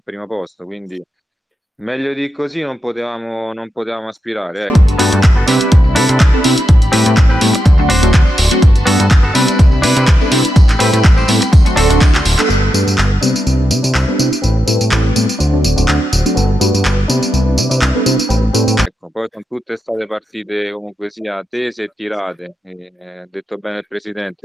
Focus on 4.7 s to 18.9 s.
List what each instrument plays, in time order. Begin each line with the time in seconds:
Already playing: analog polysynth G3 A3 B3 D4 A4, violin section F#4
4.74 analog synth bass G1, violin section B4 A5, kick, closed hi-hat, tambourine
4.88 closed hi-hat, tambourine
4.98 analog synth bass G2, analog polysynth G3 A3 B3 D4 F#4, clean electric guitar B3 F#4 A4, open hi-hat, tambourine
5.13 analog synth bass G2, closed hi-hat, tambourine
5.23 analog synth bass G1, kick, clap, closed hi-hat
5.36 clean electric guitar B3 F#4 A4, tambourine
5.46 analog synth bass C3, analog polysynth G3 B3 C4 D4 G4, clean electric guitar D4 E4 B4, violin section E4 D5 B5, open hi-hat, tambourine
5.60 closed hi-hat, tambourine
5.72 analog synth bass C2, kick, closed hi-hat, tambourine
5.84 muted clean electric guitar stroke, tambourine
5.95 analog synth bass C3, analog polysynth G3 B3 C4 D4 E4, clean electric guitar D4 E4 A4, open hi-hat, tambourine
6.09 analog synth bass C3, closed hi-hat, tambourine
6.20 analog synth bass C2, kick, clap, closed hi-hat
6.33 analog polysynth G3 B3 C4 D4 A4, tambourine
6.44 analog synth bass C3, analog polysynth G3 B3 C4 D4 E4, open hi-hat, tambourine
6.58 closed hi-hat, tambourine
6.68 analog synth bass A1, violin section G4, kick, closed hi-hat, tambourine
6.82 closed hi-hat, tambourine
6.92 analog synth bass A2, analog polysynth G3 A3 C4 E4 B4, clean electric guitar C4 G4 B4, open hi-hat, tambourine
7.05 analog synth bass A2, closed hi-hat, tambourine
7.17 analog synth bass A1, kick, clap, closed hi-hat, tambourine
7.29 clean electric guitar C4 G4 B4, tambourine
7.41 analog synth bass A2, analog polysynth G3 A3 B3 C4 E4, open hi-hat, tambourine
7.53 muted clean electric guitar stroke, closed hi-hat, tambourine
7.65 analog synth bass D2, violin section F#4 D5 C6, muted clean electric guitar stroke, kick, closed hi-hat, tambourine
7.78 analog polysynth F#3 A3 C4 D4 F#4, muted clean electric guitar stroke, tambourine
7.89 analog synth bass D1, clean electric guitar D4 F#4 C5, open hi-hat, tambourine
8.02 analog synth bass D1, analog polysynth F#3 A3 C4 D4 F#4, closed hi-hat, tambourine
8.13 analog synth bass D2, analog polysynth F#3 C4 F#4, kick, clap, closed hi-hat, tambourine
8.27 tambourine
8.38 analog synth bass D1, open hi-hat, tambourine
8.51 analog polysynth F#3 A3 C4 D4 F#4, closed hi-hat, tambourine
8.62 analog synth bass G1, violin section B4 A5, kick, closed hi-hat
8.75 closed hi-hat, tambourine
8.86 analog synth bass G2, analog polysynth G3 A3 B3 D4 F#4, clean electric guitar B3 F#4 A4, open hi-hat, tambourine
9.00 analog synth bass G2, closed hi-hat, tambourine
9.10 analog synth bass G1, kick, clap, closed hi-hat, tambourine
9.23 clean electric guitar B3 F#4 A4, tambourine
9.34 analog synth bass C3, analog polysynth G3 B3 C4 D4 G4, clean electric guitar D4 E4 B4, violin section E4 D5 B5, open hi-hat, tambourine
9.48 closed hi-hat, tambourine
9.59 analog synth bass C2, kick, closed hi-hat, tambourine
9.71 muted clean electric guitar stroke, tambourine
9.82 analog synth bass C3, analog polysynth G3 B3 C4 D4 E4, clean electric guitar D4 E4 B4, open hi-hat, tambourine
9.96 analog synth bass C3, closed hi-hat, tambourine
10.08 analog synth bass C2, kick, clap, closed hi-hat
10.20 analog polysynth G3 B3 C4 D4 A4, tambourine
10.31 analog synth bass C3, analog polysynth G3 B3 C4 D4 E4, open hi-hat, tambourine
10.45 closed hi-hat, tambourine
10.56 analog synth bass A1, violin section G4, kick, closed hi-hat, tambourine
10.68 clap, closed hi-hat, tambourine
10.79 analog synth bass A2, analog polysynth G3 A3 C4 E4 B4, clean electric guitar C4 G4 B4, open hi-hat, tambourine
10.93 analog synth bass A2, closed hi-hat, tambourine
11.04 analog synth bass A1, kick, clap, closed hi-hat, tambourine
11.16 clean electric guitar C4 G4 C5, tambourine
11.28 analog synth bass A2, analog polysynth G3 A3 B3 C4 E4, open hi-hat, tambourine
11.41 muted clean electric guitar stroke, closed hi-hat, tambourine
11.52 analog synth bass D2, violin section F#4 D5 C6, muted clean electric guitar stroke, kick, closed hi-hat, tambourine
11.65 analog polysynth F#3 A3 C4 D4 F#4, muted clean electric guitar stroke, closed hi-hat, tambourine
11.76 analog synth bass D1, analog polysynth F#3 A3 C4 D4 A4, clean electric guitar D4 F#4 A4, open hi-hat, tambourine
11.90 analog synth bass D1, analog polysynth F#3 A3 C4 D4 F#4, closed hi-hat, tambourine
12.01 analog synth bass D2, analog polysynth F#3 A3 C4 D4 E4, kick, clap, closed hi-hat, tambourine
12.15 clap, closed hi-hat, tambourine
12.25 analog synth bass D1, open hi-hat, tambourine
12.38 analog polysynth G3 A3 B3 D4 A4, clap, closed hi-hat, tambourine
12.49 analog synth bass G1, clean electric guitar B3 F#4 A4, violin section A4 F#5 B5, tambourine
12.73 analog synth bass G2, analog polysynth G3 A3 B3 D4 F#4, clean electric guitar B3 F#4 A4, tambourine
12.87 analog synth bass G2, tambourine
12.98 analog synth bass G1, clap, tambourine
13.21 analog synth bass C3, analog polysynth G3 B3 C4 D4 G4, clean electric guitar D4 E4 B4, violin section E5 B5 D6, tambourine
13.36 tambourine
13.46 analog synth bass C2, tambourine
13.70 analog synth bass C3, analog polysynth G3 B3 C4 D4 E4, tambourine
13.83 analog synth bass C3, clean electric guitar D4 E4 C5, tambourine
13.95 analog synth bass C2, clap, tambourine
14.07 analog polysynth G3 B3 C4 D4 A4
14.18 analog synth bass C3, analog polysynth G3 B3 C4 D4 E4, tambourine
14.33 tambourine
14.42 analog synth bass A1, clean electric guitar C4 G4 B4, violin section B4 G5, tambourine
14.66 analog synth bass A2, analog polysynth G3 A3 C4 E4 B4, clean electric guitar C4 G4 A4, tambourine
14.81 analog synth bass A2, tambourine
14.92 analog synth bass A1, clap, tambourine
15.15 analog synth bass A2, analog polysynth G3 A3 B3 C4 E4, tambourine
15.29 tambourine
15.39 analog synth bass D2, clean electric guitar D4 F#4 C5, violin section C5 F#5 D6, tambourine
15.52 analog polysynth F#3 A3 C4 D4 F#4
15.64 analog synth bass D1, tambourine
15.76 analog synth bass D1, analog polysynth F#3 A3 C4 D4 F#4, clean electric guitar D4 F#4 C5, tambourine
15.88 analog synth bass D2, analog polysynth F#3 A3 C4 D4 F#4, clap, tambourine
16.12 analog synth bass D1, tambourine
16.25 analog polysynth F#3 A3 C4 D4 F#4, tambourine
16.36 analog synth bass G1, clean electric guitar B3 F#4 A4, violin section A4 B5, tambourine
16.60 analog synth bass G2, analog polysynth G3 A3 B3 D4 F#4, clean electric guitar B3 F#4 B4, tambourine
16.74 analog synth bass G2, tambourine
16.85 analog synth bass G1, clap, tambourine
17.08 analog synth bass C3, analog polysynth G3 B3 C4 D4 G4, clean electric guitar D4 E4 B4, violin section B4 E5 D6, tambourine
17.23 tambourine
17.33 analog synth bass C2, tambourine
17.57 analog synth bass C3, analog polysynth G3 B3 C4 D4 E4, tambourine
17.69 analog synth bass C3, clean electric guitar D4 E4 B4, tambourine
17.81 analog synth bass C2, clap, tambourine
17.94 analog polysynth G3 B3 C4 D4 A4
18.05 analog synth bass C3, analog polysynth G3 B3 C4 D4 E4, tambourine
18.19 tambourine
18.29 analog synth bass A1, clean electric guitar C4 G4 B4, violin section G5, tambourine
18.53 analog synth bass A2, analog polysynth G3 A3 C4 E4 B4, clean electric guitar C4 G4 B4, tambourine
18.67 analog synth bass A2, tambourine
18.78 analog synth bass A1, clap, tambourine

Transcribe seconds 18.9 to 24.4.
ecco. Poi sono tutte state partite comunque sia tese e tirate. E, eh, detto bene il presidente,